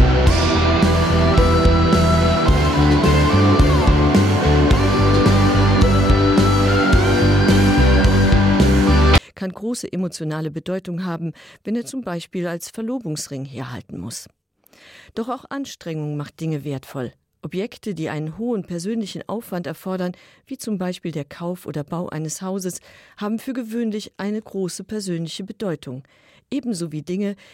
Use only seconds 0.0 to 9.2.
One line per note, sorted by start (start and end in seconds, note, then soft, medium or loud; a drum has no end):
0.00 0.24 C2 medium
0.00 0.14 C3 medium
0.00 0.26 C3 medium
0.00 0.26 E3 medium
0.00 0.16 G3 medium
0.00 0.15 G3 medium
0.00 0.15 C4 medium
0.00 0.14 E4 medium
0.00 0.13 E4 medium
0.00 0.84 G4 medium
0.00 0.12 G4 medium
0.14 0.27 G3 medium
0.14 0.28 G3 medium
0.14 0.27 C4 medium
0.14 0.26 E4 medium
0.14 0.27 E4 medium
0.14 0.26 G4 medium
0.27 0.46 E1 loud
0.27 0.82 E3 medium
0.27 1.11 E3 medium
0.27 0.58 G3 medium
0.27 0.82 B3 medium
0.27 0.56 B3 medium
0.27 0.83 E4 medium
0.27 0.83 E4 loud
0.27 0.55 E4 medium
0.27 0.84 G4 loud
0.27 1.41 D5 medium
0.27 kick loud
0.27 crash loud
0.31 0.85 B4 loud
0.55 0.73 E1 medium
0.55 0.83 G3 medium
0.55 0.83 B3 medium
0.55 0.84 E4 medium
0.82 1.01 E1 medium
0.82 1.92 E3 medium
0.82 1.68 G3 medium
0.82 1.36 B3 medium
0.82 1.66 B3 medium
0.82 1.12 E4 medium
0.82 1.64 E4 medium
0.82 2.20 G4 medium
0.82 1.11 G4 medium
0.82 1.09 B4 medium
0.82 snare loud
0.82 open hi-hat medium
1.10 1.29 E1 medium
1.10 1.37 E4 medium
1.10 1.38 G4 medium
1.10 1.39 B4 medium
1.34 2.47 E3 medium
1.34 2.47 B3 medium
1.34 2.50 E5 loud
1.34 kick medium
1.38 1.57 E1 medium
1.38 2.22 E4 medium
1.38 2.22 G4 medium
1.38 1.64 B4 medium
1.38 2.19 B4 medium
1.38 open hi-hat medium
1.65 1.84 E1 medium
1.65 1.94 G3 medium
1.65 1.93 B3 medium
1.65 1.94 E4 medium
1.65 2.20 B4 medium
1.65 kick medium
1.93 2.31 E1 medium
1.93 2.47 E3 medium
1.93 2.24 G3 medium
1.93 2.22 B3 medium
1.93 2.20 E4 medium
1.93 snare loud
1.93 open hi-hat medium
2.20 2.49 B3 medium
2.20 2.48 E4 medium
2.20 2.49 E4 medium
2.20 2.99 G4 medium
2.20 2.50 G4 medium
2.20 2.47 B4 medium
2.24 2.51 G3 medium
2.46 2.67 D2 medium
2.46 3.31 D3 medium
2.46 3.04 D3 medium
2.46 3.32 F#3 medium
2.46 3.02 A3 loud
2.46 3.03 D4 loud
2.46 2.73 C5 medium
2.46 kick loud
2.46 open hi-hat medium
2.50 2.79 A3 loud
2.50 2.78 C4 medium
2.50 3.04 F#4 medium
2.50 2.76 F#4 loud
2.50 3.05 C5 medium
2.74 2.96 D2 medium
2.74 3.06 F#4 medium
2.74 3.03 B4 medium
2.79 3.06 A3 medium
2.79 3.06 C4 medium
2.90 snare soft
3.03 3.24 D2 medium
3.03 4.13 D3 medium
3.03 3.35 A3 medium
3.03 3.90 A3 medium
3.03 3.35 D4 medium
3.03 3.33 F#4 medium
3.03 4.42 A4 medium
3.03 3.33 C5 medium
3.03 3.31 C5 medium
3.03 snare medium
3.03 open hi-hat medium
3.07 3.88 C4 medium
3.07 3.87 F#4 medium
3.29 3.51 G2 medium
3.29 3.62 C5 medium
3.29 3.83 D5 medium
3.34 3.61 A3 medium
3.34 3.62 D4 medium
3.34 3.62 F#4 medium
3.59 3.78 D2 medium
3.59 4.70 D3 medium
3.59 4.70 F#3 medium
3.59 4.45 A3 medium
3.59 4.44 D4 medium
3.59 4.41 F#4 loud
3.59 3.86 C5 medium
3.59 kick medium
3.59 open hi-hat soft
3.63 4.41 C5 loud
3.87 4.06 D2 medium
3.87 4.15 A3 medium
3.87 4.15 C4 medium
3.87 4.16 F#4 medium
3.87 4.42 C5 medium
3.87 kick medium
4.15 4.35 G2 medium
4.15 4.69 D3 medium
4.15 4.45 A3 medium
4.15 4.44 C4 medium
4.15 4.42 F#4 medium
4.15 snare loud
4.15 open hi-hat medium
4.42 4.63 D2 medium
4.42 4.72 A3 medium
4.42 4.71 A3 medium
4.42 4.71 C4 medium
4.42 4.72 D4 medium
4.42 4.69 F#4 medium
4.42 4.70 F#4 medium
4.42 5.30 A4 medium
4.42 4.69 C5 medium
4.70 4.90 G1 medium
4.70 6.91 G2 loud
4.70 5.27 D3 loud
4.70 5.81 G3 medium
4.70 5.00 G3 medium
4.70 5.25 B3 medium
4.70 5.00 B3 medium
4.70 5.27 D4 medium
4.70 4.99 D4 medium
4.70 5.26 F4 medium
4.70 5.28 G4 medium
4.70 4.98 G4 loud
4.70 5.29 B4 loud
4.70 5.83 D5 medium
4.70 kick loud
4.70 open hi-hat medium
4.98 5.17 G1 medium
4.98 5.26 G3 medium
4.98 5.27 B3 medium
4.98 5.27 D4 medium
4.98 5.29 G4 medium
5.12 snare soft
5.25 5.45 G1 medium
5.25 6.12 G3 medium
5.25 5.82 B3 medium
5.25 6.12 B3 medium
5.25 5.58 D4 medium
5.25 6.10 D4 medium
5.25 6.66 G4 medium
5.25 5.56 G4 medium
5.25 6.10 G4 medium
5.25 5.54 B4 medium
5.25 snare loud
5.25 open hi-hat medium
5.54 5.73 G1 medium
5.54 5.84 G4 medium
5.54 5.84 B4 medium
5.59 5.82 D4 medium
5.81 6.01 G1 loud
5.81 6.92 G3 medium
5.81 6.93 B3 medium
5.81 6.67 D4 medium
5.81 6.67 G4 loud
5.81 6.10 B4 loud
5.81 6.64 B4 medium
5.81 6.68 E5 medium
5.81 kick loud
5.81 open hi-hat medium
6.10 6.29 G1 medium
6.10 6.38 G3 medium
6.10 6.39 B3 medium
6.10 6.39 D4 medium
6.10 6.40 G4 medium
6.10 6.97 B4 medium
6.10 kick medium
6.38 6.76 G1 medium
6.38 6.68 G3 medium
6.38 6.67 B3 medium
6.38 6.65 D4 medium
6.38 6.65 G4 medium
6.38 snare loud
6.38 open hi-hat medium
6.65 6.92 G3 medium
6.65 6.92 B3 medium
6.65 6.93 D4 medium
6.65 6.93 G4 medium
6.65 6.97 G4 medium
6.65 6.94 G4 medium
6.65 6.94 B4 medium
6.65 6.96 F5 medium
6.92 7.12 G1 medium
6.92 7.48 G2 medium
6.92 7.49 D3 medium
6.92 7.76 G3 medium
6.92 7.21 G3 loud
6.92 7.20 B3 medium
6.92 7.48 B3 medium
6.92 7.20 D4 medium
6.92 7.49 D4 medium
6.92 7.50 F4 medium
6.92 7.18 G4 loud
6.92 7.50 G4 loud
6.92 7.52 B4 loud
6.92 8.57 G5 medium
6.92 kick loud
6.92 open hi-hat medium
7.20 7.40 G1 medium
7.20 7.46 G3 soft
7.20 7.47 B3 medium
7.20 7.48 D4 medium
7.20 7.49 G4 medium
7.47 7.68 G1 medium
7.47 8.34 G3 medium
7.47 8.33 B3 medium
7.47 8.05 B3 medium
7.47 8.32 D4 medium
7.47 7.80 D4 medium
7.47 8.31 G4 medium
7.47 8.05 G4 medium
7.47 snare loud
7.47 open hi-hat medium
7.52 7.79 G4 medium
7.52 7.77 B4 medium
7.77 7.96 C2 medium
7.77 8.06 D4 medium
7.77 8.06 G4 medium
7.77 8.07 B4 medium
8.05 8.24 G1 medium
8.05 9.14 G3 loud
8.05 9.15 B3 medium
8.05 8.92 D4 medium
8.05 8.90 G4 medium
8.05 8.32 B4 medium
8.05 8.88 B4 medium
8.05 kick medium
8.05 open hi-hat medium
8.32 8.51 G1 medium
8.32 8.58 G3 medium
8.32 8.59 B3 medium
8.32 8.60 D4 medium
8.32 8.61 G4 medium
8.32 8.88 B4 medium
8.32 kick medium
8.59 8.79 C2 medium
8.59 8.88 G3 medium
8.59 8.88 B3 medium
8.59 8.87 D4 medium
8.59 8.85 G4 medium
8.59 snare loud
8.59 open hi-hat medium
8.87 9.15 D2 medium
8.87 9.15 G3 soft
8.87 9.15 B3 medium
8.87 9.14 D4 medium
8.87 9.14 G4 medium
8.87 9.16 G4 medium
8.87 9.15 B4 medium
8.87 9.15 D5 medium
8.91 9.17 D4 medium
8.91 9.16 G4 medium
9.14 9.18 C3 loud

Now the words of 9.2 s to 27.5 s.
kann große emotionale Bedeutung haben, wenn er zum Beispiel als Verlobungsring herhalten muss. Doch auch Anstrengung macht Dinge wertvoll. Objekte, die einen hohen persönlichen Aufwand erfordern, wie zum Beispiel der Kauf oder Bau eines Hauses, haben für gewöhnlich eine große persönliche Bedeutung, ebenso wie Dinge,